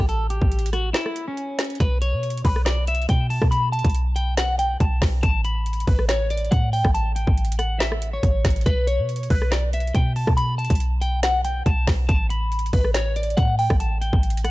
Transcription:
0.00 808-style bass A1
0.09 clean electric guitar A4, closed hi-hat
0.30 clean electric guitar G4, closed hi-hat
0.42 808-style bass A1, kick
0.52 closed hi-hat
0.59 closed hi-hat
0.66 closed hi-hat
0.73 clean electric guitar F#4, cross-stick, closed hi-hat
0.93 clean electric guitar E4, snare, closed hi-hat
1.06 cross-stick
1.16 closed hi-hat
1.28 clean electric guitar C#4
1.37 closed hi-hat
1.59 snare, closed hi-hat
1.64 closed hi-hat
1.70 closed hi-hat
1.75 closed hi-hat
1.80 808-style bass B1, clean electric guitar B4, kick, closed hi-hat
2.02 clean electric guitar C#5, closed hi-hat
2.13 808-style bass B2
2.23 closed hi-hat
2.30 closed hi-hat
2.37 closed hi-hat
2.45 808-style bass B1, clean electric guitar B4, kick, open hi-hat
2.56 cross-stick
2.65 clean electric guitar D5, snare, closed hi-hat
2.87 clean electric guitar E5, closed hi-hat
2.95 closed hi-hat
3.02 closed hi-hat
3.09 808-style bass B2, clean electric guitar G5, kick, closed hi-hat
3.30 clean electric guitar A5, open hi-hat
3.42 808-style bass B2, kick, cross-stick
3.51 clean electric guitar B5, closed hi-hat
3.72 clean electric guitar A5, closed hi-hat
3.79 closed hi-hat
3.84 808-style bass B1, kick, closed hi-hat
3.90 closed hi-hat
3.95 closed hi-hat
4.16 clean electric guitar G5, closed hi-hat
4.37 clean electric guitar F#5, snare, closed hi-hat
4.59 clean electric guitar G5, closed hi-hat
4.80 808-style bass B1, clean electric guitar A5, kick, closed hi-hat
5.02 808-style bass B1, kick, snare, open hi-hat
5.23 808-style bass A1, clean electric guitar A5, kick, closed hi-hat
5.45 clean electric guitar B5, closed hi-hat
5.66 closed hi-hat
5.73 closed hi-hat
5.80 closed hi-hat
5.87 808-style bass A1, clean electric guitar B4, kick, open hi-hat
5.99 cross-stick
6.08 clean electric guitar C#5, snare, closed hi-hat
6.30 clean electric guitar D5, closed hi-hat
6.38 closed hi-hat
6.45 closed hi-hat
6.51 808-style bass A2, clean electric guitar F#5, kick, closed hi-hat
6.73 clean electric guitar G5, open hi-hat
6.85 808-style bass A1, kick, cross-stick
6.94 clean electric guitar A5, closed hi-hat
7.16 clean electric guitar G5, closed hi-hat
7.27 808-style bass A1, kick
7.38 closed hi-hat
7.45 closed hi-hat
7.52 closed hi-hat
7.59 clean electric guitar F#5, cross-stick, closed hi-hat
7.79 clean electric guitar E5, snare, closed hi-hat
7.92 cross-stick
8.02 closed hi-hat
8.13 clean electric guitar C#5
8.23 808-style bass A1, kick, closed hi-hat
8.45 808-style bass A1, kick, snare, closed hi-hat
8.50 closed hi-hat
8.56 closed hi-hat
8.61 closed hi-hat
8.66 808-style bass B1, clean electric guitar B4, kick, closed hi-hat
8.87 clean electric guitar C#5, closed hi-hat
8.99 808-style bass B2
9.09 closed hi-hat
9.16 closed hi-hat
9.23 closed hi-hat
9.30 808-style bass B1, clean electric guitar B4, kick, open hi-hat
9.42 cross-stick
9.51 clean electric guitar D5, snare, closed hi-hat
9.73 clean electric guitar E5, closed hi-hat
9.80 closed hi-hat
9.87 closed hi-hat
9.95 808-style bass B2, clean electric guitar G5, kick, closed hi-hat
10.16 clean electric guitar A5, open hi-hat
10.27 808-style bass B2, kick, cross-stick
10.37 clean electric guitar B5, closed hi-hat
10.58 clean electric guitar A5, closed hi-hat
10.65 closed hi-hat
10.70 808-style bass B1, kick, closed hi-hat
10.75 closed hi-hat
10.80 closed hi-hat
11.01 clean electric guitar G5, closed hi-hat
11.23 clean electric guitar F#5, snare, closed hi-hat
11.45 clean electric guitar G5, closed hi-hat
11.66 808-style bass B1, clean electric guitar A5, kick, closed hi-hat
11.87 808-style bass B1, kick, snare, open hi-hat
12.09 808-style bass A1, clean electric guitar A5, kick, closed hi-hat
12.30 clean electric guitar B5, closed hi-hat
12.52 closed hi-hat
12.59 closed hi-hat
12.66 closed hi-hat
12.73 808-style bass A1, clean electric guitar B4, kick, open hi-hat
12.84 cross-stick
12.94 clean electric guitar C#5, snare, closed hi-hat
13.16 clean electric guitar D5, closed hi-hat
13.23 closed hi-hat
13.30 closed hi-hat
13.37 808-style bass A2, clean electric guitar F#5, kick, closed hi-hat
13.59 clean electric guitar G5, open hi-hat
13.70 808-style bass A1, kick, cross-stick
13.80 clean electric guitar A5, closed hi-hat
14.01 clean electric guitar G5, closed hi-hat
14.13 808-style bass A1, kick
14.23 closed hi-hat
14.30 closed hi-hat
14.37 closed hi-hat
14.44 clean electric guitar F#5, cross-stick, closed hi-hat

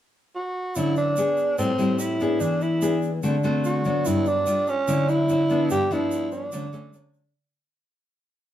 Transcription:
0.35 tenor saxophone F#4
0.75 nylon-string guitar D3 F#3 C#4 E4, tenor saxophone E4, shaker
0.96 tenor saxophone D4, shaker
1.16 nylon-string guitar B3 D4 G#4, shaker
1.37 shaker
1.58 nylon-string guitar A2 G3 C4 E4, tenor saxophone C4, shaker
1.78 nylon-string guitar G3 C4 E4, shaker
1.99 tenor saxophone E4, shaker
2.20 nylon-string guitar B3 D4 G#4, shaker
2.40 nylon-string guitar E3, tenor saxophone D4, shaker
2.61 tenor saxophone E4, shaker
2.81 nylon-string guitar B3 D4 G#4, shaker
3.02 shaker
3.23 nylon-string guitar D3 A3 C4 F#4, shaker
3.43 nylon-string guitar A3 C4 F#4, shaker
3.64 tenor saxophone F#4, shaker
3.84 nylon-string guitar F#3 B3 D4, shaker
4.05 nylon-string guitar G2, tenor saxophone E4, shaker
4.26 tenor saxophone D4, shaker
4.46 nylon-string guitar G3 D4 F4, shaker
4.67 tenor saxophone C#4, shaker
4.88 nylon-string guitar D3 F#3 C#4 E4, shaker
5.08 tenor saxophone E4, shaker
5.29 nylon-string guitar F#3 C#4 E4, shaker
5.50 nylon-string guitar F3 B3 D4, shaker
5.70 nylon-string guitar G2, tenor saxophone G4, shaker
5.91 nylon-string guitar F3 B3 D4, tenor saxophone E4, shaker
6.11 shaker
6.32 tenor saxophone D4, shaker
6.52 nylon-string guitar D3 F#3 A3 C#4, shaker
6.73 nylon-string guitar F#3 A3 C#4, shaker
6.93 nylon-string guitar F#3 A3 C#4, shaker
7.14 shaker

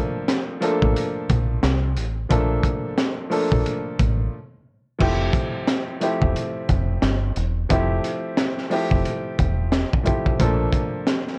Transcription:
Already playing: upright piano F3 A3 A#3 D4 A4
0.28 snare, closed hi-hat
0.60 upright piano F3 A3 A#3 D4 A4, closed hi-hat
0.82 fingered electric bass A1, kick
0.96 closed hi-hat
1.29 fingered electric bass A#1, kick, closed hi-hat
1.63 fingered electric bass C2, snare, closed hi-hat
1.97 fingered electric bass A1, closed hi-hat
2.29 fingered electric bass A#1, upright piano F3 A3 A#3 D4 A4, kick, closed hi-hat
2.63 kick, closed hi-hat
2.98 snare, closed hi-hat
3.30 upright piano F3 A3 A#3 D4 A4, open hi-hat
3.52 fingered electric bass A#1, kick
3.66 closed hi-hat
3.99 fingered electric bass A1, kick, closed hi-hat
4.99 fingered electric bass F1, upright piano F3 A3 C4 E4 G4, kick, crash
5.33 kick, closed hi-hat
5.67 snare, closed hi-hat
6.00 upright piano F3 A3 C4 E4 G4, closed hi-hat
6.22 fingered electric bass E1, kick
6.36 closed hi-hat
6.69 fingered electric bass F1, kick, closed hi-hat
7.02 fingered electric bass G1, snare, closed hi-hat
7.36 fingered electric bass E1, closed hi-hat
7.69 fingered electric bass F1, upright piano F3 A3 C4 E4 G4, kick, closed hi-hat
8.04 closed hi-hat
8.37 snare, closed hi-hat
8.58 snare
8.70 upright piano F3 A3 C4 E4 G4, open hi-hat
8.91 fingered electric bass F1, kick
9.05 closed hi-hat
9.39 fingered electric bass E1, kick, closed hi-hat
9.72 snare, closed hi-hat
9.93 kick
10.04 upright piano F3 A3 C4 E4 G4, kick, closed hi-hat
10.26 kick
10.39 fingered electric bass A#1, upright piano F3 A3 A#3 D4 A4, kick, closed hi-hat
10.72 kick, closed hi-hat
11.07 snare, closed hi-hat
11.28 snare

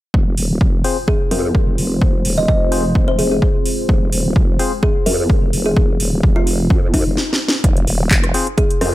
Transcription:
0.14 wobble bass F1, analog synth pad G#3 C4 F4 C5, kick
0.37 wobble bass D#1, open hi-hat
0.61 wobble bass F1, kick
0.84 synth stab C4 F4 G#4 C5, open hi-hat
1.08 kalimba G#4, kick
1.31 wobble bass F2, synth stab C4 F4 G#4 C5, kalimba A#4, open hi-hat
1.55 wobble bass F1, kick
1.78 wobble bass F1, open hi-hat
2.02 wobble bass F1, kick
2.25 wobble bass D#1, open hi-hat
2.38 kalimba D#5
2.48 wobble bass F1, kalimba D#5, kick
2.72 synth stab C4 F4 G#4 C5, open hi-hat
2.95 wobble bass F1, kick
3.08 kalimba C5
3.19 kalimba G#4, open hi-hat
3.31 kalimba G#4
3.42 kick
3.66 open hi-hat
3.89 wobble bass F1, kick
4.12 wobble bass D#1, open hi-hat
4.36 wobble bass F1, kick
4.59 synth stab C4 F4 G#4 C5, open hi-hat
4.83 kalimba G#4, kick
5.06 wobble bass F2, kalimba A#4, open hi-hat
5.30 wobble bass F1, kick
5.53 wobble bass F1, open hi-hat
5.66 kalimba G#4
5.76 wobble bass F1, kick
6.00 wobble bass D#1, open hi-hat
6.23 wobble bass F1, kick
6.36 kalimba F4
6.47 open hi-hat
6.70 wobble bass F2, kick
6.94 kalimba D#4, kick, open hi-hat
7.06 wobble bass F1
7.17 snare
7.33 snare
7.48 snare
7.64 wobble bass F1, kick, closed hi-hat
7.77 closed hi-hat
7.87 wobble bass D#1, open hi-hat
8.11 wobble bass F1, kick, clap, closed hi-hat
8.24 cross-stick, closed hi-hat
8.34 synth stab C4 F4 G#4 C5, open hi-hat
8.47 closed hi-hat
8.58 kalimba G#4, kick, closed hi-hat
8.71 closed hi-hat
8.81 wobble bass F2, synth stab C4 F4 G#4 C5, kalimba A#4, cross-stick, open hi-hat

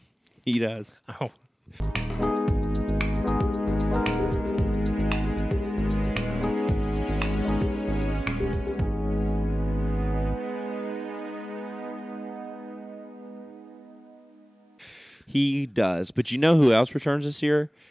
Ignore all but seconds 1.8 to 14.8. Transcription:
Already playing: synth drone G#3 B3 D#4
1.82 djembe slap, shaker
1.95 analog synth bass D#1, finger snap, shaker
2.10 djembe slap
2.19 tine electric piano G#3 B3 D#4 G#4, djembe slap, shaker
2.36 shaker
2.48 analog synth bass G#1, kick, shaker
2.62 shaker
2.75 shaker
2.88 analog synth bass G#1, shaker
3.01 finger snap, shaker
3.15 djembe slap, shaker
3.24 analog synth bass G#1, tine electric piano G#3 B3 D#4 G#4, shaker
3.41 kick, djembe bass, shaker
3.54 shaker
3.67 analog synth bass G#1, djembe slap, shaker
3.80 shaker
3.91 tine electric piano G#3 B3 D#4, shaker
3.96 tine electric piano A#4
4.06 analog synth bass D#1, finger snap, shaker
4.20 djembe bass
4.32 kick, djembe tone, shaker
4.45 djembe tone, djembe bass, shaker
4.58 analog synth bass G#1, kick, shaker
4.67 synth drone C#4
4.73 shaker
4.85 shaker
4.98 analog synth bass G#1, shaker
5.11 finger snap, shaker
5.24 djembe slap, shaker
5.36 analog synth bass G#1, shaker
5.51 kick, djembe bass, shaker
5.64 shaker
5.77 analog synth bass G#1, djembe tone, shaker
5.90 shaker
6.04 djembe slap, shaker
6.16 analog synth bass D#1, finger snap, shaker
6.30 djembe slap
6.40 tine electric piano G#3 B3 D#4 G#4, djembe slap, shaker
6.57 shaker
6.69 analog synth bass G#1, kick, shaker
6.83 shaker
6.96 shaker
7.09 analog synth bass G#1, shaker
7.22 finger snap, shaker
7.35 djembe slap, shaker
7.45 analog synth bass G#1, tine electric piano G#3 B3 D#4, shaker
7.49 tine electric piano G#4
7.61 kick, djembe bass, shaker
7.75 shaker
7.87 analog synth bass G#1, djembe slap, shaker
8.01 shaker
8.15 shaker
8.26 analog synth bass D#1, finger snap, shaker
8.40 djembe bass
8.53 kick, djembe tone, shaker
8.67 djembe tone, djembe bass, shaker
8.76 analog synth bass G#1, tine electric piano G#3 B3 D#4, synth drone G#3, kick
8.82 tine electric piano G#4
8.87 synth drone B3
8.95 synth drone D#4

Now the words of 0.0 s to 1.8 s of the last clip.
He does. Oh,